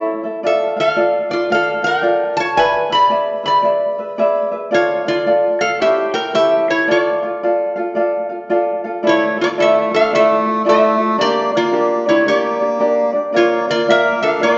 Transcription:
Already playing: resonator guitar played with a steel bar E4 C#5, ukulele E4 A4 C#5 E5
0.23 ukulele E4 A4 E5
0.43 ukulele F4 A4 D5 F5, resonator guitar played with a steel bar A4 E5
0.77 ukulele F4 A4 F5, resonator guitar played with a steel bar F5
0.81 resonator guitar played with a steel bar A4
0.96 ukulele F4 A4 D5 F5
1.30 ukulele F4 A4 F5, resonator guitar played with a steel bar F4 D5
1.50 ukulele F4 A4 D5 F5, resonator guitar played with a steel bar F5
1.55 resonator guitar played with a steel bar A4
1.82 ukulele F4 A4 F5, resonator guitar played with a steel bar G5
1.87 resonator guitar played with a steel bar A#4
2.02 ukulele F4 A4 D5 F5
2.37 ukulele F4 A4 F5, resonator guitar played with a steel bar C#5 A5
2.56 ukulele G#4 B4 D5 E5, resonator guitar played with a steel bar B4 G#5
2.90 ukulele G#4 B4 E5, resonator guitar played with a steel bar B5
2.95 resonator guitar played with a steel bar D5
3.10 ukulele G#4 B4 D5 E5
3.44 ukulele G#4 B4 E5, resonator guitar played with a steel bar B5
3.48 resonator guitar played with a steel bar D5
3.62 ukulele G#4 B4 D5 E5
3.98 ukulele G#4 B4 E5
4.18 ukulele G#4 B4 D5 E5
4.52 ukulele G#4 B4 E5
4.71 ukulele F4 A4 D5 F5, resonator guitar played with a steel bar F4 C#5
5.05 ukulele F4 A4 F5, resonator guitar played with a steel bar F4 D5
5.26 ukulele F4 A4 D5 F5
5.61 ukulele F4 A4 F5, resonator guitar played with a steel bar A4 F5
5.80 ukulele E4 G4 A4 C#5, resonator guitar played with a steel bar G4 E5
6.14 ukulele E4 G4 A4, resonator guitar played with a steel bar A#4 G5
6.34 ukulele E4 G4 A4 C#5, resonator guitar played with a steel bar G4 E5
6.68 ukulele E4 G4 A4, resonator guitar played with a steel bar E4 C#5
6.88 ukulele F4 A4 D5 F5, resonator guitar played with a steel bar F4 D5
7.23 ukulele F4 A4 F5
7.43 ukulele F4 A4 D5 F5
7.76 ukulele F4 A4 F5
7.95 ukulele F4 A4 D5 F5
8.29 ukulele F4 A4 F5
8.50 ukulele F4 A4 D5 F5
8.84 ukulele F4 A4 F5
9.03 ukulele E4 F4 A4 D5
9.07 melodica A3, resonator guitar played with a steel bar E4 C#5
9.37 ukulele E4 F4 A4
9.41 melodica A#3, resonator guitar played with a steel bar F4 D5
9.58 ukulele E4 F4 A4 D5, resonator guitar played with a steel bar A4
9.62 melodica A3, resonator guitar played with a steel bar E5
9.91 ukulele E4 F4 A4, resonator guitar played with a steel bar A4
9.96 melodica D4, resonator guitar played with a steel bar F5
10.12 melodica A3, ukulele E4 F4 A4 D5, resonator guitar played with a steel bar A4 E5
10.46 ukulele E4 F4 A4
10.65 melodica A3, ukulele E4 F4 A4 D5
10.69 resonator guitar played with a steel bar A4 E5
10.98 ukulele E4 F4 A4
11.18 melodica A#3, ukulele D4 G4 A#4 D5, resonator guitar played with a steel bar D5
11.22 resonator guitar played with a steel bar G4
11.51 ukulele D4 G4 D5
11.56 melodica A#3, resonator guitar played with a steel bar F4 D5
11.72 ukulele D4 G4 A#4 D5
12.06 melodica A3, ukulele D4 G4 D5, resonator guitar played with a steel bar E4 C#5
12.27 melodica A#3, ukulele D4 G4 A#4 D5, resonator guitar played with a steel bar G4 D5
12.60 ukulele D4 G4 D5
12.79 ukulele D4 G4 A#4 D5
13.13 ukulele D4 G4 D5
13.32 melodica A#3, ukulele F4 A#4 D5 F5, resonator guitar played with a steel bar C#5
13.37 resonator guitar played with a steel bar F4
13.68 melodica A#3, ukulele F4 A#4 F5, resonator guitar played with a steel bar F4 D5
13.88 melodica A#3, ukulele F4 A#4 D5 F5, resonator guitar played with a steel bar A#4 E5
14.21 melodica D4, ukulele F4 A#4 F5, resonator guitar played with a steel bar A4 F5
14.40 melodica A#3, ukulele F4 A#4 D5 F5, resonator guitar played with a steel bar F4 D5

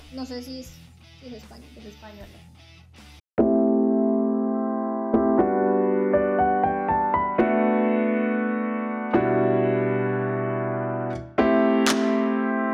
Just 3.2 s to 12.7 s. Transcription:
3.38 grand piano A3 C4 E4 G4
5.13 grand piano A3 C4 E4 G4
5.38 grand piano G3 B3 D4 F#4
6.13 grand piano D5
6.39 grand piano F#5
6.63 grand piano G5
6.88 grand piano A5
7.14 grand piano B5
7.38 grand piano A3 B3 D4 F#4
9.13 grand piano B2 G3 D4 E4 F#4
11.38 grand piano A3 C4 E4 G4
11.88 clap

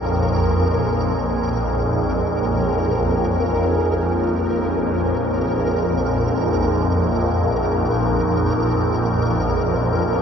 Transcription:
Already playing: synth drone A#1 F2, ambient pad A#3 D#4 G#4 C#5, synth texture A#4
4.73 synth texture A#4

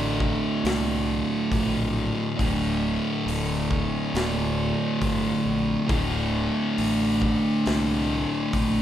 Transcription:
Already playing: fingered electric bass A1, distorted electric guitar D2 A2 D3
0.20 kick
0.64 fingered electric bass C2, snare, open hi-hat
1.51 fingered electric bass A#1, kick, open hi-hat
2.37 fingered electric bass D1, distorted electric guitar D2 A2 D3, kick, open hi-hat
3.26 fingered electric bass D1, open hi-hat
3.71 kick
4.14 fingered electric bass D1, snare, open hi-hat
5.02 fingered electric bass G1, kick, open hi-hat
5.45 fingered electric bass A#1
5.88 fingered electric bass D1, distorted electric guitar D2 A2 D3, kick, open hi-hat
6.78 fingered electric bass A1, open hi-hat
7.22 kick
7.66 fingered electric bass C2, snare, open hi-hat
8.53 fingered electric bass A#1, kick, open hi-hat

